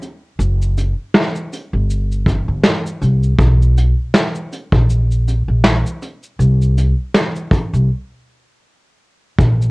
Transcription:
0.02 closed hi-hat soft
0.02 shaker soft
0.39 0.92 F#1 medium
0.39 shaker medium
0.62 shaker soft
0.78 closed hi-hat medium
0.78 shaker soft
1.14 snare loud
1.14 shaker medium
1.35 shaker soft
1.53 closed hi-hat medium
1.53 shaker soft
1.73 2.40 G1 medium
1.90 shaker medium
2.12 shaker soft
2.26 kick medium
2.26 closed hi-hat medium
2.26 shaker soft
2.48 2.62 G1 medium
2.63 snare loud
2.63 shaker medium
2.86 shaker medium
3.02 3.35 C2 medium
3.02 closed hi-hat soft
3.02 shaker soft
3.23 shaker soft
3.39 3.92 B1 loud
3.39 kick loud
3.39 shaker medium
3.62 shaker soft
3.78 closed hi-hat medium
3.78 shaker soft
4.14 snare loud
4.14 shaker medium
4.35 shaker soft
4.53 closed hi-hat medium
4.53 shaker soft
4.72 5.40 A#1 loud
4.72 kick loud
4.90 shaker medium
5.11 shaker soft
5.28 closed hi-hat medium
5.28 shaker soft
5.48 5.82 A#1 medium
5.64 snare loud
5.64 shaker medium
5.86 shaker medium
6.02 closed hi-hat medium
6.02 shaker soft
6.23 shaker soft
6.39 6.92 C2 loud
6.39 shaker medium
6.62 shaker soft
6.78 closed hi-hat medium
6.78 shaker soft
7.14 snare loud
7.14 shaker medium
7.36 shaker soft
7.51 kick medium
7.51 closed hi-hat medium
7.51 shaker soft
7.73 7.87 C2 medium
7.73 shaker soft
9.39 9.70 A#1 medium
9.39 kick loud
9.39 shaker medium
9.62 shaker soft

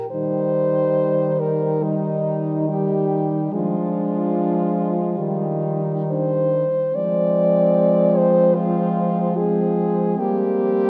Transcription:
0.11 3.49 D#3 soft
0.11 1.79 G3 soft
0.11 1.79 D#4 soft
0.11 1.41 C5 medium
1.40 1.85 A#4 medium
1.81 2.67 G3 soft
1.81 2.67 D#4 soft
1.81 2.71 D#4 medium
2.69 3.54 G3 soft
2.69 3.54 D#4 soft
2.69 3.53 G4 medium
3.52 5.15 F3 medium
3.52 5.20 G#3 medium
3.52 5.00 D4 medium
3.52 5.78 F4 medium
5.17 6.65 D#3 soft
5.17 6.68 G3 soft
5.17 6.12 D#4 soft
6.11 6.68 D4 soft
6.11 6.97 C5 medium
6.94 10.14 F3 medium
6.94 8.52 G#3 medium
6.94 8.52 C4 medium
6.94 8.19 D5 medium
8.17 8.57 C5 medium
8.55 9.35 G#3 soft
8.55 9.34 C4 medium
8.55 9.39 F4 medium
9.35 10.21 G#3 soft
9.35 10.16 C4 soft
9.35 10.21 G#4 medium
10.16 10.89 G3 medium
10.16 10.89 A#3 medium
10.16 10.89 C4 medium
10.16 10.89 G4 medium

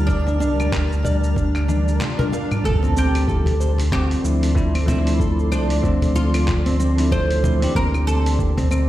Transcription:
0.00 0.42 D2 medium
0.00 2.60 G3 medium
0.00 2.61 D4 medium
0.00 2.60 A#4 medium
0.00 2.60 A5 medium
0.00 2.66 F6 medium
0.07 1.95 D4 medium
0.07 kick medium
0.07 shaker soft
0.27 0.39 D4 medium
0.27 cajon slap medium
0.27 shaker soft
0.40 0.60 C2 medium
0.40 0.71 D4 loud
0.40 shaker medium
0.59 2.00 D2 loud
0.59 cajon slap medium
0.59 claves medium
0.59 shaker soft
0.72 0.90 A#4 medium
0.72 kick loud
0.72 clap medium
0.72 shaker soft
0.92 shaker soft
1.04 1.15 D5 medium
1.04 cajon bass medium
1.04 shaker medium
1.24 shaker soft
1.36 1.53 D4 medium
1.36 kick medium
1.36 swell medium
1.36 shaker soft
1.55 clap soft
1.55 claves medium
1.55 shaker soft
1.68 1.86 D4 medium
1.68 high tom medium
1.68 shaker medium
1.88 shaker soft
2.01 2.65 F4 medium
2.01 clap loud
2.01 mid tom medium
2.01 shaker soft
2.19 2.32 A#4 loud
2.19 cajon bass medium
2.19 mid tom medium
2.19 shaker soft
2.32 2.49 F5 loud
2.32 cajon slap medium
2.32 shaker medium
2.51 cajon slap medium
2.51 mid tom medium
2.51 claves medium
2.51 shaker soft
2.64 4.16 D2 loud
2.64 7.71 A4 medium
2.64 2.95 A4 loud
2.64 7.71 D5 medium
2.64 7.71 C6 medium
2.64 kick loud
2.64 impact medium
2.64 shaker soft
2.83 2.95 C4 medium
2.83 cajon slap medium
2.83 shaker soft
2.97 3.27 C4 loud
2.97 3.89 G4 loud
2.97 shaker medium
3.15 open hi-hat medium
3.15 claves medium
3.15 shaker soft
3.27 3.45 F3 medium
3.27 3.45 A3 medium
3.27 3.46 C4 medium
3.27 3.46 D4 medium
3.27 3.46 E4 medium
3.27 3.46 A4 medium
3.27 kick loud
3.27 shaker soft
3.46 cajon bass medium
3.46 cajon slap medium
3.46 open hi-hat soft
3.46 shaker soft
3.60 3.71 C5 medium
3.60 shaker medium
3.78 cajon slap medium
3.78 open hi-hat medium
3.78 shaker soft
3.92 4.54 C4 medium
3.92 4.84 F4 loud
3.92 kick loud
3.92 clap medium
3.92 claves medium
3.92 shaker soft
4.11 open hi-hat soft
4.11 shaker soft
4.23 5.54 D2 medium
4.23 4.49 F3 medium
4.23 4.49 A3 medium
4.23 4.49 C4 medium
4.23 4.49 D4 medium
4.23 4.50 E4 medium
4.23 shaker medium
4.43 cajon slap soft
4.43 open hi-hat medium
4.43 shaker soft
4.55 4.73 F3 medium
4.55 4.73 A3 medium
4.55 4.73 C4 medium
4.55 4.73 D4 medium
4.55 4.73 E4 loud
4.55 kick loud
4.55 shaker soft
4.75 4.87 C4 medium
4.75 open hi-hat soft
4.75 claves medium
4.75 shaker soft
4.86 5.79 F3 loud
4.86 5.80 A3 medium
4.86 5.80 C4 medium
4.86 5.18 C4 loud
4.86 5.81 D4 medium
4.86 5.48 E4 loud
4.86 5.81 E4 loud
4.86 cajon bass medium
4.86 cajon slap medium
4.86 shaker medium
5.07 open hi-hat medium
5.07 shaker soft
5.20 5.37 A4 medium
5.20 kick loud
5.20 shaker soft
5.39 shaker soft
5.52 5.71 C2 medium
5.52 6.12 D4 loud
5.52 5.62 C5 medium
5.52 claves medium
5.52 shaker medium
5.70 7.67 D2 medium
5.70 open hi-hat medium
5.70 shaker soft
5.83 6.93 F3 medium
5.83 6.93 A3 medium
5.83 6.46 C4 medium
5.83 6.94 C4 medium
5.83 6.94 D4 medium
5.83 6.95 F4 loud
5.83 kick loud
5.83 shaker soft
6.02 cajon bass medium
6.02 cajon slap medium
6.02 open hi-hat soft
6.02 shaker soft
6.16 7.12 F4 loud
6.16 shaker medium
6.34 cajon slap medium
6.34 open hi-hat medium
6.34 claves medium
6.34 shaker soft
6.48 kick loud
6.48 cajon bass medium
6.48 clap medium
6.48 shaker soft
6.66 6.78 C4 medium
6.66 open hi-hat soft
6.66 shaker soft
6.79 7.10 C4 loud
6.79 shaker medium
6.97 7.40 F3 medium
6.97 7.40 A3 medium
6.97 7.40 C4 medium
6.97 7.40 D4 medium
6.97 7.41 E4 medium
6.97 open hi-hat medium
6.97 shaker soft
7.11 7.29 A4 medium
7.11 7.72 C5 loud
7.11 kick loud
7.11 claves medium
7.11 shaker soft
7.31 open hi-hat soft
7.31 shaker soft
7.43 7.57 F3 medium
7.43 7.57 A3 medium
7.43 7.58 C4 medium
7.43 7.58 D4 medium
7.43 7.58 E4 medium
7.43 7.54 C5 medium
7.43 cajon bass loud
7.43 shaker medium
7.60 8.35 E3 medium
7.60 8.35 A#3 medium
7.60 8.36 C4 medium
7.60 8.36 D4 medium
7.60 8.37 G4 loud
7.60 cajon slap medium
7.60 open hi-hat medium
7.60 shaker soft
7.74 8.88 D2 loud
7.74 8.38 C4 medium
7.74 8.88 G4 medium
7.74 8.07 A#4 loud
7.74 8.88 C5 medium
7.74 8.88 E5 medium
7.74 kick loud
7.74 shaker soft
7.94 cajon slap medium
7.94 claves medium
7.94 shaker soft
8.07 8.88 A4 loud
8.07 shaker medium
8.26 open hi-hat medium
8.26 shaker soft
8.38 8.56 E3 medium
8.38 8.56 A#3 medium
8.38 8.56 C4 medium
8.38 8.57 D4 medium
8.38 8.57 G4 medium
8.38 kick loud
8.38 shaker soft
8.57 8.70 C4 medium
8.57 cajon bass medium
8.57 cajon slap medium
8.57 open hi-hat soft
8.57 shaker soft
8.71 8.88 C4 loud
8.71 claves medium
8.71 shaker medium

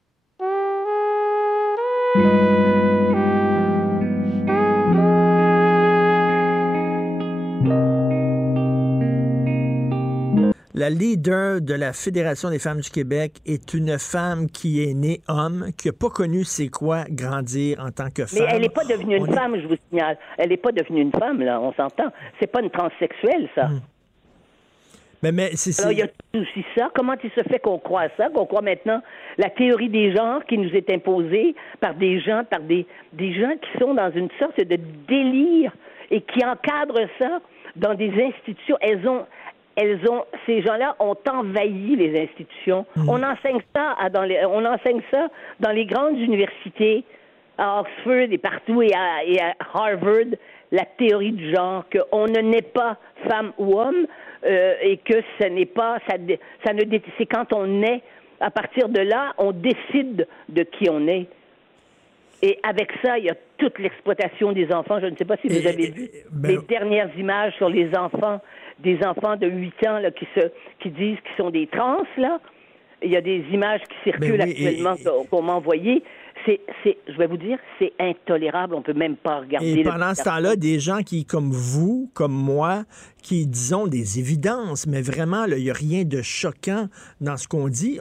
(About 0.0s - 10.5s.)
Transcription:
0.40 0.87 G4 medium
0.85 1.75 G#4 medium
1.77 3.15 B4 loud
2.15 4.91 G2 medium
2.15 4.86 G3 medium
2.15 4.87 F4 medium
2.20 4.88 G#3 medium
2.20 3.10 D#4 medium
2.20 4.89 B4 medium
2.25 4.90 D#5 medium
2.64 4.00 B3 soft
3.10 4.47 D#4 medium
3.10 4.03 G4 medium
3.56 4.92 F3 medium
4.01 5.01 B3 medium
4.47 5.38 D#4 medium
4.47 4.90 G#4 medium
4.88 7.58 F3 medium
4.88 7.60 C4 medium
4.92 7.65 F3 medium
4.92 5.82 G#4 medium
4.92 7.62 G#4 medium
4.92 7.16 G#4 loud
4.98 7.63 D#5 medium
5.38 6.74 D#4 medium
5.84 7.19 G#4 medium
6.29 9.01 C4 medium
6.74 8.10 D#4 medium
7.20 7.65 G#4 medium
7.60 10.31 C3 medium
7.60 10.33 C4 medium
7.65 10.37 C3 medium
7.65 8.56 G4 medium
7.65 10.34 A#4 medium
7.70 10.36 D#5 medium
8.11 9.46 D#4 soft
8.56 9.91 G4 medium
9.01 10.52 A#3 medium
9.47 10.52 D#4 soft
9.92 10.37 G4 medium
10.33 10.52 G#3 medium
10.33 10.52 D#4 medium
10.37 10.52 A#4 medium
10.43 10.52 C5 medium

